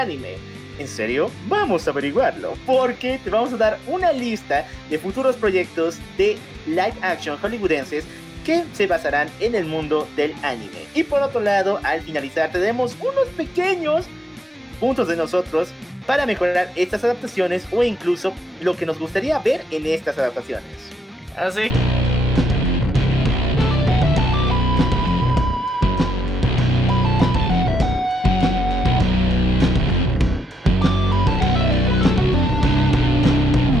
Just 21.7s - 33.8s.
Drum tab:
CC |x-x-x-x-x-x-----|x-x-x-x-x-x-x-x-|x-x-x-x-x-x-x-x-|x-x-x-x-x-x-x-x-|
SD |----o-------o---|----o-------o---|----o-o-----o---|----o-o-----o--o|
T2 |--------------o-|----------------|----------------|----------------|
FT |---------------o|----------------|----------------|----------------|
BD |o----o--o-o-----|o----o--o--o---o|o----o--o--o---o|o----o--o--o---o|

CC |x-x-x-x-x-x-x-x-|
SD |----o-------o--o|
T2 |----------------|
FT |----------------|
BD |o----o--o-o---o-|